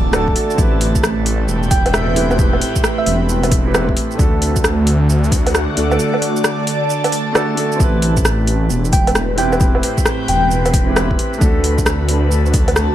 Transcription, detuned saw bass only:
Already playing: D1
0.58 A1
1.48 E1
1.71 E1
2.16 E1
3.07 E1
4.19 D2
5.09 D2
5.77 D2
7.80 A1
8.71 E1
8.93 E1
9.38 E1
10.28 E1
11.41 D2
12.32 D2

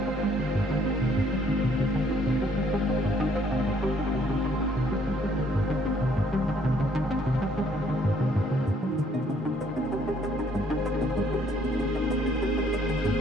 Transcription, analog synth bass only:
0.07 G#3
0.23 G#3
0.39 D#3
0.54 G#2
0.70 D#3
0.85 C4
1.01 C3
1.17 G#2
1.32 G3
1.48 D#3
1.64 C3
1.79 C#3
1.95 D#3
2.11 C4
2.26 C3
2.42 G3
2.58 G#3
2.73 G#3
2.89 D#3
3.04 G#2
3.20 D#3
3.35 C4
3.51 C3
3.67 G#2
3.82 G3
3.98 D#3
4.14 C3
4.29 C#3
4.45 D#3
4.61 C4
4.76 C3
4.92 G3
5.07 G#3
5.23 G#3
5.39 D#3
5.54 G#2
5.70 D#3
5.85 C4
6.01 C3
6.17 G#2
6.32 G3
6.48 D#3
6.64 C3
6.79 C#3
6.95 D#3
7.10 C4
7.26 C3
7.42 G3
7.57 G#3
7.73 D#3
7.89 D#3
8.04 G#2
8.20 C3
8.35 G#2
8.51 C#3
8.67 G#2
8.82 G3
8.98 D#3
9.14 C3
9.29 C#3
9.45 D#3
9.61 C4
9.76 C3
9.92 G3
10.08 G#3
10.23 G#3
10.39 D#3
10.54 G#2
10.70 D#3
10.86 C4
11.01 C3
11.17 G#2
11.32 G3
11.48 D#3
11.64 C3
11.79 C#3
11.95 D#3
12.11 C4
12.26 C3
12.42 G3
12.58 G#3
12.73 G#3
12.89 D#3
13.05 G#2

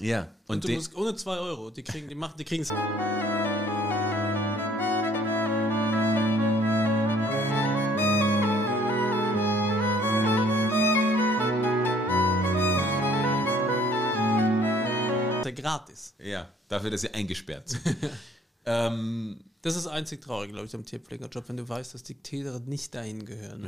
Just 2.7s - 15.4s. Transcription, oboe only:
2.75 G#4
2.99 F#4
3.22 E4
3.45 D4
3.67 G#4
3.91 F#4
4.12 E4
4.35 D4
4.57 E4
4.81 F#4
5.02 E4
5.14 D4
5.25 E4
5.47 C#4
5.70 D4
5.92 E4
6.15 D4
6.38 C#4
6.61 E4
6.84 C#4
7.06 D4
7.17 E4
7.27 C#5
7.50 A4
7.63 B4
7.75 C#5
7.98 D#5
8.21 C#5
8.43 A4
8.67 G#4
8.89 B4
9.13 A4
9.35 G#4
9.70 A4
9.81 B4
10.03 C#5
10.26 A4
10.38 B4
10.49 C#5
10.72 D#5
10.96 C#5
11.19 B4
11.40 A4
11.64 G#4
11.86 A4
12.08 B4
12.43 C#5
12.55 D#5
12.77 C#5
13.02 G#4
13.13 A4
13.23 B4
13.46 C#5
13.68 B4
13.93 A4
14.16 G#4
14.39 F#4
14.63 E4
14.85 D#4
15.09 C#4
15.31 D#4

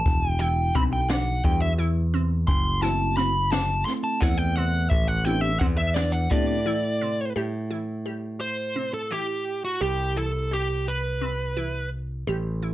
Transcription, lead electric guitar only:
Already playing: A5
0.31 G5
0.40 G5
0.76 B5
0.93 G5
1.10 F#5
1.45 G5
1.62 E5
2.47 C6
2.82 A5
3.17 B5
3.52 A5
3.85 C6
4.04 A5
4.20 F#5
4.38 G5
4.56 F#5
4.90 E5
5.08 F#5
5.25 G5
5.41 E5
5.60 F#5
5.77 E5
5.94 D5
6.12 F#5
6.31 D5
8.40 C5
8.94 A4
9.12 G4
9.65 F#4
9.81 G4
10.17 A4
10.53 G4
10.88 B4

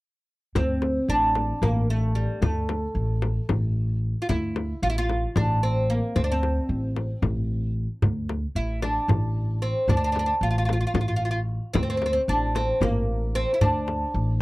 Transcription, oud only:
0.56 C4
1.10 D4
1.63 A#3
1.90 A3
2.15 G3
2.42 A3
4.22 F4
4.29 E4
4.83 F4
4.90 E4
4.98 F4
5.37 D4
5.63 C4
5.90 A#3
6.16 C4
6.24 D4
6.32 C4
8.56 E4
8.82 D4
9.62 C4
9.89 D4
9.97 D4
10.04 D4
10.12 D4
10.19 D4
10.26 D4
10.43 F4
10.51 F4
10.58 F4
10.65 F4
10.73 F4
10.81 F4
10.87 F4
10.95 F4
11.01 F4
11.08 F4
11.16 F4
11.25 F4
11.31 F4
11.74 C4
11.83 C4
11.90 C4
11.97 C4
12.06 C4
12.13 C4
12.29 D4
12.56 C4
12.83 A#3
13.35 C4
13.54 E4
13.61 D4

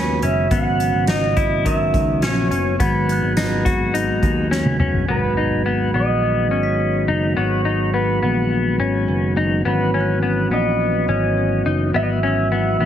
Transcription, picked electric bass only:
Already playing: D#2
0.23 F#1
0.51 G#1
0.94 G#1
1.94 C#2
2.23 A#1
2.51 F#1
2.80 G#1
3.23 G#1
4.23 D#2
4.80 F#1
5.08 G#1
5.94 A#1
6.51 G#1
7.08 F#1
7.37 G#1
8.23 A#1
8.80 G#1
9.08 F#1
9.36 F#1
9.65 G#1
10.51 A#1
11.08 G#1
11.65 F#1
11.94 G#1
12.80 A#1

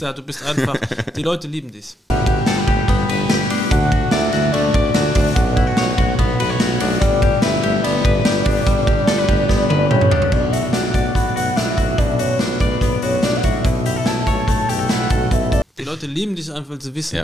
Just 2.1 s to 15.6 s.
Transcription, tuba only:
Already playing: G1
2.47 G1
2.68 G1
2.88 G1
3.09 G1
3.28 G1
3.71 D2
4.12 D2
4.33 D2
4.54 D2
4.74 D2
4.95 D2
5.16 D2
5.36 B1
5.78 B1
5.98 B1
6.19 B1
6.41 B1
6.61 B1
6.81 B1
7.02 G1
7.42 G1
7.64 G1
7.84 G1
8.05 G1
8.25 G1
8.46 G1
8.67 G1
9.08 G1
9.29 G1
9.50 G1
9.70 G1
9.91 G1
10.32 B1
10.74 B1
10.94 B1
11.15 B1
11.36 B1
11.57 B1
11.78 B1
11.98 B1
12.40 B1
12.60 B1
12.81 B1
13.02 B1
13.23 B1
13.44 B1
13.65 B1
14.06 B1
14.27 B1
14.48 B1
14.70 B1
14.90 B1
15.10 B1
15.31 B1

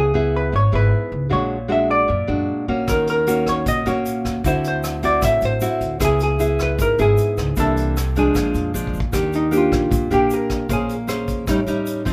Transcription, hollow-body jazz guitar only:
0.00 G#4
0.36 B4
0.56 C#5
0.75 B4
1.33 C#5
1.72 E5
1.91 D5
2.89 A#4
3.10 A#4
3.49 C#5
3.68 D#5
3.88 C#5
4.48 C5
4.68 C5
5.05 D5
5.25 E5
5.45 C5
6.05 G#4
6.23 G#4
6.63 B4
6.82 A#4
7.01 G#4
7.60 A4
8.19 G#4
9.36 D#4
9.57 F4
10.14 G4
10.34 A#4
10.73 G#4

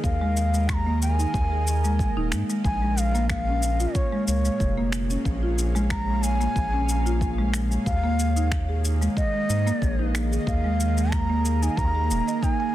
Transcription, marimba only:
0.21 G#3
0.54 G#3
0.86 A#3
1.19 D#4
1.52 G#4
1.84 G#3
2.17 D#4
2.32 G#3
2.50 G#3
2.82 G#3
3.15 A#3
3.47 C#4
3.80 F4
4.12 G#3
4.45 G#3
4.78 A#3
5.10 C#4
5.43 F4
5.75 G#3
6.08 G#3
6.40 A#3
6.73 C#4
7.06 F4
7.38 G#3
7.71 G#3
8.04 A#3
8.36 D#4
8.69 G#4
9.01 G#3
9.34 G#3
9.67 A#3
9.99 D#4
10.32 G#4
10.64 G#3
10.97 G#3
11.30 A#3
11.62 D#4
11.95 G#4
12.28 D#5
12.43 D#4
12.60 G#5

